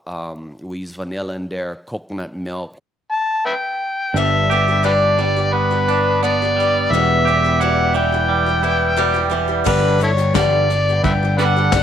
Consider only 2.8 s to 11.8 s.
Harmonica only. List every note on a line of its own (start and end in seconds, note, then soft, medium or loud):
3.12 3.44 A5 medium
3.46 3.54 B4 medium
3.46 3.52 E5 medium
3.46 4.20 G5 medium
4.18 4.84 E5 medium
4.85 4.91 G4 medium
4.85 4.92 B4 medium
4.85 5.55 D5 medium
5.53 6.22 B4 medium
6.23 6.93 D5 medium
6.91 7.62 E5 medium
7.61 7.95 F#5 medium
7.96 9.29 G5 medium
9.69 10.00 B4 medium
10.03 10.11 E4 soft
10.03 10.10 A4 soft
10.03 10.34 C#5 medium
10.35 11.01 D5 medium
11.04 11.12 B4 medium
11.04 11.11 E5 medium
11.04 11.37 G5 medium
11.38 11.44 B4 medium
11.38 11.45 D5 medium
11.38 11.82 F#5 medium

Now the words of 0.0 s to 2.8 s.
Um, we use vanilla in there, coconut milk.